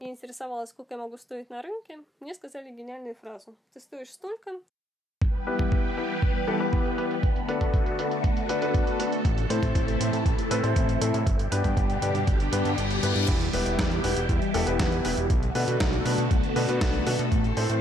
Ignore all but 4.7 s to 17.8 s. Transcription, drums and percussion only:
5.22 kick, closed hi-hat
5.34 closed hi-hat
5.47 closed hi-hat
5.59 kick, closed hi-hat
5.72 kick, closed hi-hat
5.85 closed hi-hat
5.97 closed hi-hat
6.10 closed hi-hat
6.22 kick, closed hi-hat
6.35 closed hi-hat
6.48 closed hi-hat
6.60 closed hi-hat
6.73 kick, closed hi-hat
6.85 closed hi-hat
6.98 closed hi-hat
7.11 closed hi-hat
7.23 kick, closed hi-hat
7.36 closed hi-hat
7.49 closed hi-hat
7.61 kick, closed hi-hat
7.74 kick, closed hi-hat
7.86 closed hi-hat
7.99 closed hi-hat
8.11 closed hi-hat
8.24 kick, closed hi-hat
8.37 closed hi-hat
8.49 closed hi-hat
8.62 closed hi-hat
8.74 kick, closed hi-hat
8.87 closed hi-hat
9.00 closed hi-hat
9.12 closed hi-hat
9.25 kick, closed hi-hat
9.38 closed hi-hat
9.50 closed hi-hat
9.63 kick, closed hi-hat
9.75 kick, closed hi-hat
9.88 closed hi-hat
10.01 closed hi-hat
10.13 closed hi-hat
10.26 kick, closed hi-hat
10.38 closed hi-hat
10.51 closed hi-hat
10.64 closed hi-hat
10.76 kick, closed hi-hat
10.89 closed hi-hat
11.02 closed hi-hat
11.14 closed hi-hat
11.27 kick, closed hi-hat
11.39 closed hi-hat
11.52 closed hi-hat
11.64 kick, closed hi-hat
11.77 kick, closed hi-hat
11.90 closed hi-hat
12.02 closed hi-hat
12.15 closed hi-hat
12.27 kick, closed hi-hat
12.40 closed hi-hat
12.53 closed hi-hat
12.65 closed hi-hat
12.78 closed hi-hat
12.91 closed hi-hat
13.03 closed hi-hat
13.16 closed hi-hat
13.28 kick, closed hi-hat, crash
13.41 closed hi-hat
13.53 open hi-hat
13.66 closed hi-hat
13.79 kick, snare, closed hi-hat
13.91 closed hi-hat
14.04 open hi-hat
14.17 closed hi-hat
14.29 kick, closed hi-hat
14.42 closed hi-hat
14.54 open hi-hat
14.67 closed hi-hat
14.79 kick, snare, closed hi-hat
14.92 closed hi-hat
15.05 open hi-hat
15.17 closed hi-hat
15.30 kick, closed hi-hat
15.43 closed hi-hat
15.55 open hi-hat
15.68 closed hi-hat
15.80 kick, snare, closed hi-hat
15.93 closed hi-hat
16.06 open hi-hat
16.18 closed hi-hat
16.31 kick, closed hi-hat
16.43 closed hi-hat
16.56 open hi-hat
16.69 closed hi-hat
16.81 kick, snare, closed hi-hat
16.94 closed hi-hat
17.07 open hi-hat
17.19 closed hi-hat
17.32 kick, closed hi-hat
17.44 closed hi-hat
17.57 open hi-hat
17.70 closed hi-hat

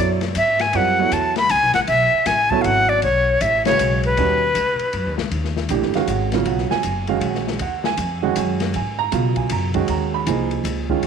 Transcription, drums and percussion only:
0.21 snare, ride
0.35 hi-hat pedal, ride
0.59 snare, ride
0.73 ride
1.12 hi-hat pedal, ride
1.36 snare, ride
1.49 hi-hat pedal, ride
1.74 snare, ride
1.87 ride
2.26 snare, hi-hat pedal, ride
2.51 kick
2.64 ride
3.02 ride
3.41 hi-hat pedal, ride
3.65 snare, ride
3.79 hi-hat pedal, ride
4.03 ride
4.17 ride
4.55 hi-hat pedal, ride
4.79 ride
4.93 ride
5.18 snare
5.31 ride
5.45 snare
5.57 snare
5.69 hi-hat pedal, ride
5.82 snare
5.94 snare, ride
6.08 hi-hat pedal, ride
6.32 snare, ride
6.45 ride
6.58 snare
6.71 snare
6.83 hi-hat pedal, ride
7.07 ride
7.21 ride
7.35 snare
7.47 snare
7.59 ride
7.84 snare
7.97 hi-hat pedal, ride
8.36 hi-hat pedal, ride
8.60 snare, ride
8.74 ride
9.12 hi-hat pedal, ride
9.36 kick, ride
9.50 ride
9.74 kick, ride
9.88 ride
10.27 hi-hat pedal, ride
10.51 ride
10.65 hi-hat pedal, ride
10.90 kick
11.03 ride

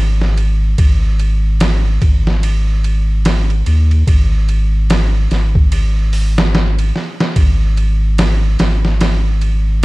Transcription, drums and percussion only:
0.22 snare
0.37 ride
0.78 kick, ride
1.19 ride
1.60 snare, ride
2.02 kick, ride
2.27 snare
2.43 ride
2.84 ride
3.25 snare, ride
3.50 ride
3.66 ride
3.91 ride
4.07 kick, ride
4.49 ride
4.90 snare, ride
5.31 snare, ride
5.55 kick
5.72 ride
6.13 open hi-hat
6.38 snare
6.55 snare
6.79 ride
6.96 snare
7.20 snare
7.36 kick, ride
7.77 ride
8.18 snare, ride
8.59 snare, ride
8.85 snare
9.01 snare, ride
9.41 ride

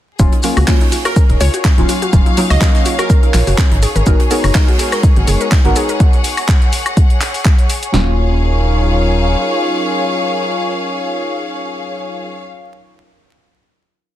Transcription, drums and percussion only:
0.19 kick, closed hi-hat, shaker
0.32 closed hi-hat
0.43 open hi-hat, shaker
0.57 open hi-hat, high woodblock, shaker
0.67 kick, snare, clap, closed hi-hat, open hi-hat, shaker
0.81 closed hi-hat
0.92 open hi-hat, shaker
1.05 snare, closed hi-hat, high woodblock, shaker
1.16 kick, closed hi-hat, shaker
1.30 closed hi-hat
1.41 open hi-hat, shaker
1.54 closed hi-hat, shaker
1.65 kick, snare, clap, closed hi-hat, shaker
1.78 closed hi-hat
1.89 open hi-hat, shaker
2.02 closed hi-hat, shaker
2.13 kick, closed hi-hat, shaker
2.26 closed hi-hat
2.37 open hi-hat, shaker
2.50 open hi-hat, high woodblock, shaker
2.61 kick, snare, clap, closed hi-hat, shaker
2.74 snare, closed hi-hat
2.85 open hi-hat, shaker
2.99 closed hi-hat, high woodblock, shaker
3.10 kick, closed hi-hat, shaker
3.23 closed hi-hat
3.34 clap, open hi-hat, shaker
3.47 open hi-hat, shaker
3.57 kick, snare, clap, shaker
3.71 closed hi-hat
3.82 open hi-hat, shaker
3.96 closed hi-hat, shaker
4.06 kick, closed hi-hat, shaker
4.20 closed hi-hat
4.31 open hi-hat, shaker
4.44 open hi-hat, high woodblock, shaker
4.54 kick, snare, clap, closed hi-hat, open hi-hat, shaker
4.68 closed hi-hat
4.79 open hi-hat, shaker
4.92 snare, closed hi-hat, high woodblock, shaker
5.03 kick, closed hi-hat, shaker
5.16 closed hi-hat
5.27 open hi-hat, shaker
5.41 closed hi-hat, shaker
5.52 kick, snare, clap, closed hi-hat, shaker
5.65 closed hi-hat
5.76 open hi-hat, shaker
5.89 closed hi-hat, shaker
6.00 kick, closed hi-hat, shaker
6.13 closed hi-hat
6.24 open hi-hat, shaker
6.37 open hi-hat, high woodblock, shaker
6.48 kick, clap, closed hi-hat, shaker
6.62 closed hi-hat
6.73 open hi-hat, shaker
6.86 closed hi-hat, high woodblock, shaker
6.97 kick, closed hi-hat, shaker
7.10 closed hi-hat
7.21 clap, open hi-hat, shaker
7.34 open hi-hat, shaker
7.45 kick, clap, closed hi-hat, shaker
7.58 closed hi-hat
7.70 open hi-hat, shaker
7.83 closed hi-hat, shaker
7.94 snare

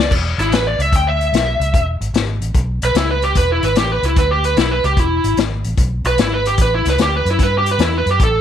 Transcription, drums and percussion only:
0.11 kick, crash
0.39 closed hi-hat
0.52 snare, closed hi-hat
0.80 closed hi-hat
0.92 kick, closed hi-hat
1.21 closed hi-hat
1.34 snare, closed hi-hat
1.61 closed hi-hat
1.74 kick, closed hi-hat
2.01 closed hi-hat
2.14 snare, closed hi-hat
2.42 closed hi-hat
2.54 kick, closed hi-hat
2.82 closed hi-hat
2.95 snare, closed hi-hat
3.22 closed hi-hat
3.35 kick, closed hi-hat
3.63 closed hi-hat
3.75 snare, closed hi-hat
4.03 closed hi-hat
4.16 kick, closed hi-hat
4.44 closed hi-hat
4.57 snare, closed hi-hat
4.84 closed hi-hat
4.97 kick, closed hi-hat
5.24 closed hi-hat
5.37 snare, closed hi-hat
5.64 closed hi-hat
5.77 kick, closed hi-hat
6.05 closed hi-hat
6.18 snare, closed hi-hat
6.45 closed hi-hat
6.58 kick, closed hi-hat
6.85 snare, closed hi-hat
6.98 snare, closed hi-hat
7.26 closed hi-hat
7.39 kick, closed hi-hat
7.66 closed hi-hat
7.79 snare, closed hi-hat
8.06 closed hi-hat
8.20 kick, closed hi-hat

